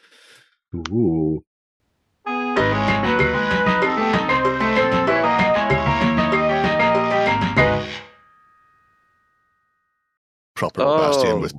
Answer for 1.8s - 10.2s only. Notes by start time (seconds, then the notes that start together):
2.26 B3 G#4
2.56 G#1 D#3 D#4 B4 D#5, cowbell, high conga, long guiro
2.71 G#3 E4 G#4 C#5 G#5, high conga
2.88 cowbell, high conga, short guiro, claves
3.03 D#2 F#3 D#4 F#4 B4 F#5, short guiro
3.19 cowbell, high conga, low conga, long guiro, claves
3.34 G#3 G#4 G#5, high conga
3.50 F2, cowbell, high conga, short guiro
3.66 D#4 D#5 D#6, high conga, short guiro
3.82 C4 A4, cowbell, high conga, long guiro, claves
3.97 A3 B3 G4 A4 A5, high conga
4.13 C4 D#4 A4 D#5 D#6, cowbell, high conga, short guiro
4.28 C2 C4 D#4 C5 C6, high conga, short guiro, claves
4.45 cowbell, high conga, long guiro
4.60 A3 A4 A5, cowbell, high conga
4.75 A#1 C4 A4 C5 C6, cowbell, high conga, short guiro, claves
4.91 cowbell, high conga, short guiro
5.07 E3 E4 C#5 E5, cowbell, high conga, long guiro
5.23 A#3 F#4 A#4 D#5 A#5, high conga
5.39 cowbell, high conga, short guiro, claves
5.54 E2 G#3 E4 G#4 C#5 G#5, high conga, short guiro
5.70 cowbell, high conga, low conga, long guiro, claves
5.86 A#3 A#4 A#5, high conga, low conga
6.01 D#2, cowbell, high conga, short guiro
6.17 D#4 D#5 D#6, high conga, short guiro
6.32 G4 D#5, cowbell, high conga, long guiro, claves
6.48 G3 E4 G4 C#5 G5, high conga
6.64 D#4 G4 D#5 D#6, cowbell, high conga, short guiro
6.79 A#1 A#3 G4 A#4 D#5 A#5, high conga, short guiro, claves
6.95 cowbell, high conga, long guiro
7.10 G3 G4 G5, cowbell, high conga
7.25 G#1 A#3 A#4 A#5, cowbell, high conga, short guiro, claves
7.41 cowbell, high conga, short guiro
7.57 G#1 G#3 D#4 F#4 G#4 B4 D#5, low bongo, low conga, long guiro, claves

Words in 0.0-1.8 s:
Ooh,